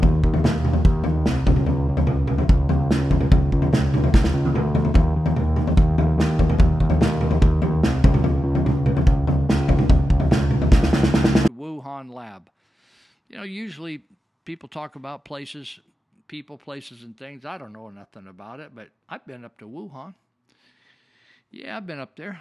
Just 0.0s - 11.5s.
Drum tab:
SD |----o-------o---|------------o---|----o---oo------|------------o---|
T1 |----------------|----------------|-----------o----|----------------|
T2 |----o-o-------oo|----o-o--------o|----o-o-----o---|----o-o--------o|
FT |o--o---o--o---o-|o--o---o--o---o-|o--o---o------oo|o--o---o--o---o-|
BD |o-o-----o-----o-|--------o-----o-|o-o-----o-------|o-------o-----o-|

SD |----o-------o---|------------o---|----o---ooooooo-|
T1 |----------------|----------------|----------------|
T2 |----o-o-------oo|----o-o--------o|----o-o---------|
FT |o--o---o--o---o-|o--o---o--o---o-|o--o---o--------|
BD |o-o-----o-----o-|--------o-----o-|o-o-----o-------|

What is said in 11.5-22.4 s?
Wuhan lab. You know, usually people talk about places, people, places, and things. I don't know nothing about it, but I've been up to Wuhan. Yeah, I've been up there.